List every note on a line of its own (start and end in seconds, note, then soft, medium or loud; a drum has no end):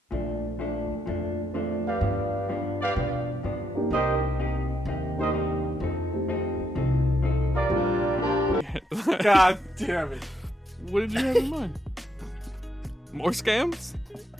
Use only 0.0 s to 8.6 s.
0.11 0.87 A#1 medium
0.11 0.45 A#2 soft
0.11 0.46 F3 soft
0.11 0.46 A3 soft
0.11 0.46 D4 soft
0.59 0.93 A#2 medium
0.59 0.93 F3 medium
0.59 0.94 A3 medium
0.59 0.94 D4 medium
0.91 muted upright bass stroke soft
1.06 1.98 F2 medium
1.06 1.40 A#2 soft
1.06 1.41 F3 soft
1.06 1.41 A3 soft
1.06 1.41 D4 soft
1.53 1.88 A#2 medium
1.53 1.88 F3 medium
1.53 1.88 A3 medium
1.53 1.83 C4 soft
1.53 1.83 D4 soft
1.53 1.89 D4 medium
1.53 1.83 F4 soft
1.53 1.83 A4 soft
1.86 2.46 G4 medium
1.86 2.46 B4 medium
1.86 2.46 D5 medium
1.86 2.46 F5 medium
2.01 2.35 G2 soft
2.01 2.92 G2 medium
2.01 2.35 F3 soft
2.01 2.36 B3 soft
2.01 2.36 D4 soft
2.49 2.82 G2 medium
2.49 2.83 F3 medium
2.49 2.83 B3 medium
2.49 2.84 D4 medium
2.81 2.92 G4 medium
2.81 2.92 B4 medium
2.81 2.92 D5 medium
2.81 2.92 F5 medium
2.96 3.30 G2 soft
2.96 3.41 B2 medium
2.96 3.30 F3 soft
2.96 3.31 B3 medium
2.96 3.32 D4 soft
3.43 3.77 G2 soft
3.43 3.88 G2 medium
3.43 3.78 F3 medium
3.43 3.78 B3 medium
3.43 3.78 D4 medium
3.75 3.90 A#3 medium
3.75 3.90 D4 medium
3.75 3.90 D#4 medium
3.75 3.90 G4 medium
3.90 4.82 C2 medium
3.90 4.25 C3 soft
3.90 4.25 A#3 soft
3.90 4.26 D#4 soft
3.90 4.13 G4 medium
3.90 4.26 G4 soft
3.90 4.13 A#4 medium
3.90 4.14 C5 medium
3.90 4.13 D#5 medium
4.39 4.73 C3 medium
4.39 4.73 A#3 medium
4.39 4.73 D#4 medium
4.39 4.73 G4 medium
4.85 5.77 D#2 medium
4.85 5.20 C3 soft
4.85 5.21 A#3 soft
4.85 5.21 D#4 soft
4.90 5.22 G4 soft
5.18 5.78 A#3 soft
5.18 5.78 D4 soft
5.18 5.78 D#4 soft
5.18 5.29 G4 medium
5.18 5.79 G4 soft
5.18 5.29 A#4 medium
5.18 5.29 C5 medium
5.18 5.30 D#5 medium
5.33 5.67 C3 soft
5.33 5.67 A#3 medium
5.33 5.68 D#4 medium
5.33 5.68 G4 medium
5.80 6.56 F2 medium
5.80 6.14 F3 soft
5.80 6.15 C4 soft
5.80 6.16 D#4 soft
5.80 6.16 A4 soft
6.13 6.73 A3 soft
6.13 6.73 C4 soft
6.13 6.73 D#4 soft
6.13 6.74 G4 soft
6.28 6.62 F3 medium
6.28 6.62 C4 medium
6.28 6.63 D#4 medium
6.28 6.63 A4 medium
6.60 muted upright bass stroke soft
6.75 7.67 C2 medium
6.75 7.09 F3 soft
6.75 7.10 C4 soft
6.75 7.10 D#4 soft
6.75 7.10 A4 soft
7.22 7.56 F3 soft
7.22 7.57 C4 medium
7.22 7.58 D#4 medium
7.22 7.58 A4 medium
7.54 8.15 F4 medium
7.54 8.15 G4 medium
7.54 8.15 A#4 medium
7.54 8.15 D5 medium
7.70 8.46 A#1 medium
7.70 8.04 A#2 soft
7.70 7.99 G3 medium
7.70 8.05 G3 soft
7.70 8.16 G3 medium
7.70 8.16 A#3 medium
7.70 7.99 C4 soft
7.70 8.00 D4 soft
7.70 8.05 D4 soft
7.70 8.16 D4 medium
7.70 8.00 F4 medium
7.70 8.05 F4 soft
7.74 8.17 F4 medium
8.18 8.52 A#2 medium
8.18 8.49 F3 medium
8.18 8.52 G3 medium
8.18 8.49 A#3 medium
8.18 8.52 D4 medium
8.18 8.49 D4 medium
8.18 8.52 F4 medium
8.18 8.49 G4 medium
8.48 8.61 F2 medium
8.48 8.61 G3 medium
8.48 8.61 C4 soft
8.48 8.61 D4 soft
8.48 8.61 F4 medium
8.53 8.61 D4 medium
8.53 8.61 F4 medium
8.53 8.61 A#4 medium